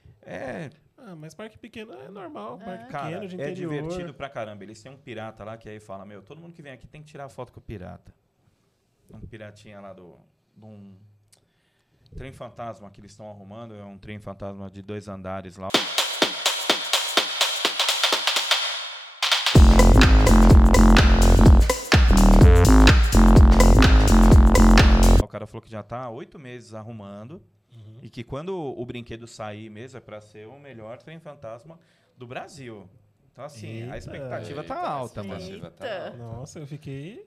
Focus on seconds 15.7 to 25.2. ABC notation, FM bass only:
X:1
M:4/4
L:1/16
Q:"Swing 16ths" 1/4=126
K:Fm
V:1 name="FM bass" clef=bass
z16 | z16 | F,,,3 A,,,3 F,,,2 F,,,2 F,,,2 F,,,3 F,,,- | F,,, z4 E,,,3 F,,2 A,,,2 z2 F,,,2 |
F,,,3 A,,,3 F,,,2 F,,,2 F,,,2 F,,,3 F,,, |]